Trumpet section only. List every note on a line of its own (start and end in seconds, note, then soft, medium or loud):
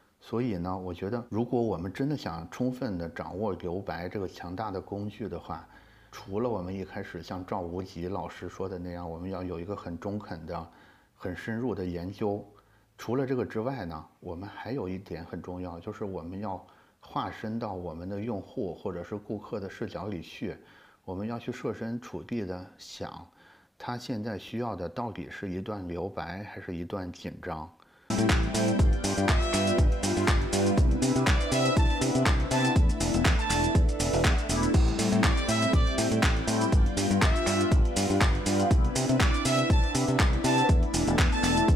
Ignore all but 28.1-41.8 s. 29.29 29.78 E5 loud
31.27 31.49 D5 medium
31.52 31.74 E5 loud
31.76 31.99 A5 medium
32.51 32.73 A5 medium
33.39 33.75 A5 loud
35.24 35.46 D5 medium
35.49 35.71 E5 loud
35.73 35.96 D5 medium
37.22 37.72 E5 medium
39.20 39.43 D5 medium
39.45 39.68 E5 loud
39.70 39.92 A5 medium
40.44 40.67 A5 loud
41.32 41.68 A5 loud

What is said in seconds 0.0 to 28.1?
所以呢，我觉得如果我们真的想充分的掌握留白这个强大的工具的话，除了我们一开始像赵无极老师说的那样，我们要有一个很中肯的、很深入的研究，除了这个之外呢，我们还有一点很重要，就是我们要化身到我们的用户或者是顾客的视角里去，我们要去设身处地的想。他现在需要的到底是一段留白，还是一段紧张？